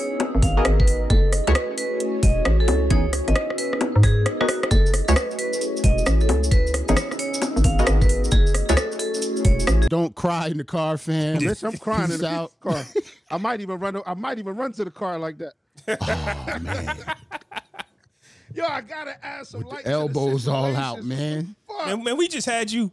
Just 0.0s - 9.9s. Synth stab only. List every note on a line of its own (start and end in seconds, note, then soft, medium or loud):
0.57 1.09 B3 medium
0.57 1.09 F#4 medium
0.57 1.09 G#4 medium
0.57 1.09 A#4 medium
0.57 1.09 D#5 medium
1.47 1.52 A3 loud
1.47 1.52 E4 medium
1.47 1.52 F#4 medium
1.47 1.52 G#4 medium
1.47 1.52 C#5 loud
2.90 3.05 E3 medium
2.90 3.05 B3 medium
2.90 3.05 C#4 medium
2.90 3.05 D#4 medium
2.90 3.05 G#4 loud
4.41 4.46 B3 medium
4.41 4.46 F#4 medium
4.41 4.46 G#4 medium
4.41 4.46 A#4 medium
4.41 4.46 D#5 medium
5.08 5.13 A3 medium
5.08 5.13 E4 medium
5.08 5.13 F#4 medium
5.08 5.13 G#4 medium
5.08 5.13 C#5 loud
6.89 6.97 E3 medium
6.89 6.97 B3 medium
6.89 6.97 C#4 medium
6.89 6.97 D#4 medium
6.89 6.97 G#4 medium
7.79 8.31 B3 medium
7.79 8.31 F#4 medium
7.79 8.31 G#4 medium
7.79 8.31 A#4 medium
7.79 8.31 D#5 medium
8.69 8.74 A3 medium
8.69 8.74 E4 medium
8.69 8.74 F#4 medium
8.69 8.74 G#4 medium
8.69 8.74 C#5 loud